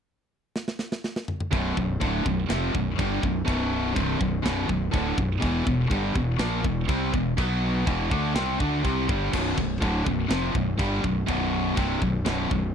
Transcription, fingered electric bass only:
1.52 1.75 B0 loud
1.77 1.99 B0 medium
2.01 2.24 D1 medium
2.26 2.48 B0 medium
2.50 2.72 F1 medium
2.75 2.97 B0 medium
2.99 3.21 G1 medium
3.23 3.45 B0 medium
3.47 3.93 B0 loud
3.96 4.19 C1 loud
4.21 4.43 B0 medium
4.45 4.67 B0 medium
4.69 4.92 B0 medium
4.93 5.16 D1 medium
5.18 5.40 B0 medium
5.42 5.65 E1 loud
5.67 5.89 E1 medium
5.90 6.13 G1 loud
6.15 6.38 E1 medium
6.39 6.62 A#1 medium
6.64 6.87 E1 medium
6.88 7.11 C2 medium
7.13 7.36 E1 medium
7.38 7.83 B1 loud
7.87 8.09 E1 medium
8.11 8.34 D2 loud
8.35 8.57 C2 medium
8.60 8.82 D2 loud
8.84 9.07 C2 medium
9.09 9.31 G1 medium
9.33 9.56 B0 loud
9.58 9.80 B0 medium
9.81 10.04 D1 medium
10.07 10.29 B0 medium
10.29 10.52 F1 medium
10.55 10.77 B0 medium
10.79 11.02 G1 medium
11.04 11.27 B0 medium
11.29 11.74 B0 loud
11.77 12.00 C1 medium
12.02 12.24 B0 medium
12.26 12.49 B0 medium
12.51 12.74 B0 medium

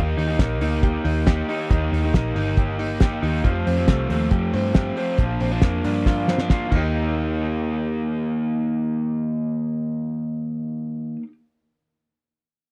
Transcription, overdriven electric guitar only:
0.00 0.28 D#3 medium
0.00 0.29 A#3 medium
0.00 0.28 D#4 medium
0.00 0.26 G4 loud
0.28 0.60 A#3 soft
0.28 0.61 D#4 medium
0.28 0.61 G4 medium
0.62 1.27 A#3 medium
0.62 1.27 D#4 medium
0.62 1.28 G4 medium
1.27 1.47 D#3 medium
1.27 1.48 A#3 medium
1.27 1.48 D#4 medium
1.27 1.49 G4 medium
1.49 1.69 D#3 medium
1.49 1.70 A#3 medium
1.49 1.71 D#4 medium
1.49 1.71 G4 medium
1.71 2.03 D#3 medium
1.71 2.03 A#3 medium
1.71 2.04 D#4 loud
1.71 2.02 G4 loud
2.03 2.35 A#3 soft
2.03 2.36 D#4 medium
2.03 2.36 G4 medium
2.36 3.00 D#3 medium
2.36 3.01 A#3 medium
2.36 3.02 D#4 medium
2.36 3.03 G4 medium
3.01 3.21 D#3 medium
3.01 3.22 A#3 medium
3.01 3.23 D#4 medium
3.01 3.23 G4 medium
3.23 3.44 D#3 medium
3.23 3.44 A#3 medium
3.23 3.45 D#4 medium
3.23 3.44 G4 medium
3.44 3.77 F3 medium
3.44 3.77 A3 medium
3.44 3.77 C4 medium
3.44 3.76 G4 medium
3.77 4.09 A3 soft
3.77 4.10 C4 medium
3.77 4.10 G4 medium
4.10 4.74 F3 medium
4.10 4.75 A3 medium
4.10 4.75 C4 medium
4.10 4.76 G4 medium
4.75 4.96 F3 medium
4.75 4.96 A3 medium
4.75 4.97 C4 medium
4.75 4.97 G4 medium
4.97 5.19 F3 medium
4.97 5.19 A3 medium
4.97 5.19 C4 medium
4.97 5.20 G4 medium
5.19 5.52 A#2 medium
5.19 5.52 F3 medium
5.19 5.52 A#3 medium
5.19 5.52 D4 medium
5.19 5.51 F4 medium
5.52 5.84 A#3 soft
5.52 5.85 D4 medium
5.52 5.84 F4 medium
5.84 6.48 F3 medium
5.84 6.50 A#3 medium
5.84 6.49 D4 medium
5.84 6.50 F4 medium
6.49 6.66 F3 medium
6.49 6.72 A#3 medium
6.49 6.72 D4 medium
6.49 6.72 F4 medium
6.66 11.16 D#3 medium
6.73 11.22 A#3 medium
6.78 11.28 D#4 medium
6.83 11.32 G4 medium

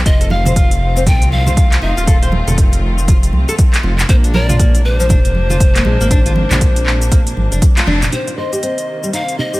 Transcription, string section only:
0.06 4.05 D#3 medium
0.06 4.05 A3 medium
0.06 4.05 C4 medium
0.06 4.05 F4 medium
4.09 8.08 C3 medium
4.09 8.08 G#3 medium
4.09 8.08 A#3 medium
4.09 8.08 D4 medium
8.12 9.60 C3 medium
8.12 9.60 D#3 medium
8.12 9.60 A#3 medium
8.12 9.60 C5 medium

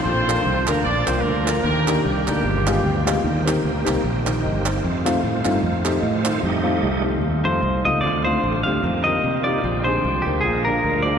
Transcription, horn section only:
0.03 0.62 C4 medium
0.03 0.80 F4 medium
0.03 0.80 A4 medium
0.03 0.62 C5 loud
0.68 0.83 A#3 medium
0.68 0.83 A#4 medium
0.83 1.07 D4 medium
0.83 1.21 F4 medium
0.83 1.61 A4 medium
0.83 1.07 D5 loud
1.04 1.23 C4 medium
1.04 1.23 C5 medium
1.20 1.61 A#3 medium
1.20 1.61 D4 medium
1.20 1.60 F4 medium
1.20 1.61 A#4 loud
1.62 2.00 A#3 medium
1.62 2.03 D4 medium
1.62 2.01 G4 medium
1.62 2.00 A#4 loud
2.02 3.01 G3 medium
2.02 3.02 A#3 medium
2.02 3.03 D4 medium
2.02 3.01 G4 medium

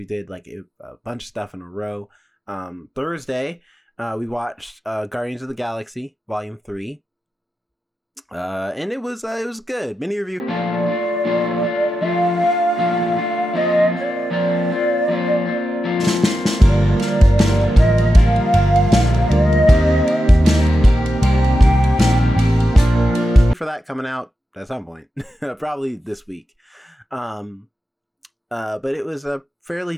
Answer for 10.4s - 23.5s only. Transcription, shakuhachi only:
10.49 12.04 D5 loud
12.02 13.57 F5 loud
13.56 13.94 D#5 loud
13.95 16.21 D5 loud
16.63 17.80 D5 loud
17.78 18.17 D#5 loud
18.15 19.30 F5 loud
19.29 19.40 D5 loud
19.40 20.57 D#5 loud
20.82 22.78 G5 loud
22.77 23.53 A#4 medium

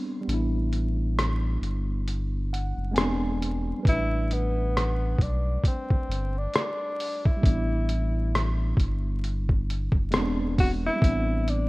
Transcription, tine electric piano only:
0.00 0.20 G3 soft
0.00 0.24 B3 soft
0.00 0.29 C4 soft
0.00 0.28 D4 soft
0.21 2.89 G3 medium
0.25 2.91 B3 medium
0.30 2.93 D4 medium
0.34 2.95 E4 medium
2.53 2.94 F#5 medium
2.91 3.83 G#3 medium
2.91 3.84 B3 medium
2.91 3.81 G#5 medium
2.96 3.85 C4 medium
2.96 3.86 D4 medium
3.79 7.36 G3 medium
3.83 7.38 B4 medium
3.87 7.41 A3 medium
3.92 7.43 D4 medium
7.37 10.05 G3 medium
7.41 10.07 B3 medium
7.46 10.09 D4 medium
7.50 10.11 E4 medium
10.11 11.01 G#3 medium
10.11 10.98 B3 medium
10.15 11.02 C4 medium
10.15 11.04 D4 medium
10.95 11.68 G3 medium
10.95 11.68 B3 medium
11.04 11.68 C4 medium
11.08 11.68 D4 medium

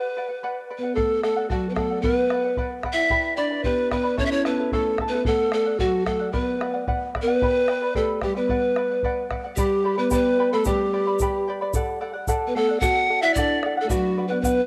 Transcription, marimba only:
0.79 0.95 B3 medium
0.96 1.21 A3 medium
1.23 1.48 A3 medium
1.50 1.69 F#3 medium
1.70 1.77 B3 medium
1.77 2.04 A3 medium
2.02 2.79 B3 medium
2.94 3.35 E4 medium
3.38 3.63 D4 medium
3.65 3.92 B3 medium
3.93 4.17 B3 medium
4.20 4.26 C#4 medium
4.27 4.33 E4 medium
4.32 4.45 C#4 medium
4.47 4.71 B3 medium
4.73 4.98 A3 medium
5.10 5.26 B3 medium
5.26 5.51 A3 medium
5.52 5.78 A3 medium
5.81 6.07 F#3 medium
6.08 6.34 A3 medium
6.34 6.84 B3 medium
7.23 7.91 B3 medium
7.96 8.22 A3 medium
8.25 8.36 G3 medium
8.37 9.27 B3 medium
9.58 9.95 G3 medium
9.98 10.11 B3 medium
10.12 10.49 B3 medium
10.54 10.65 A3 medium
10.67 11.47 G3 medium
12.47 12.53 B3 medium
12.55 12.81 A3 medium
12.83 13.22 F#4 medium
13.22 13.35 E4 medium
13.37 13.76 D4 medium
13.84 13.90 A3 medium
13.91 14.30 F#3 medium
14.31 14.42 B3 medium
14.43 14.67 B3 medium

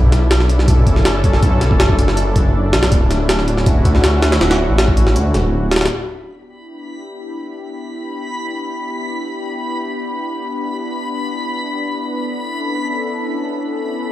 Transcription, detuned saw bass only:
0.00 0.85 B1 loud
0.87 1.41 F#1 loud
1.43 1.69 B1 loud
1.71 2.75 F#1 loud
2.73 2.90 B1 loud
2.92 3.84 D1 loud
3.85 4.39 D2 medium
4.41 4.68 D1 loud
4.69 5.17 A1 loud
5.16 5.36 D2 medium
5.35 5.89 D1 loud

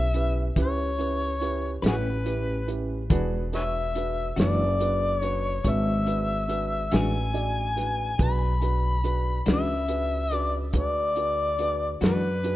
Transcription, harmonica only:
0.00 0.44 E5 medium
0.61 1.82 C#5 medium
1.88 1.96 F#4 soft
1.88 1.95 G#4 soft
1.88 2.77 B4 medium
3.55 3.62 B4 medium
3.55 3.63 C#5 medium
3.55 4.35 E5 medium
4.41 5.21 D5 medium
5.21 5.70 C#5 medium
5.69 6.97 E5 medium
6.95 8.21 G#5 medium
8.23 9.44 B5 loud
9.52 10.34 E5 medium
10.34 10.60 D5 medium
10.77 11.99 D5 medium
12.05 12.55 B4 medium

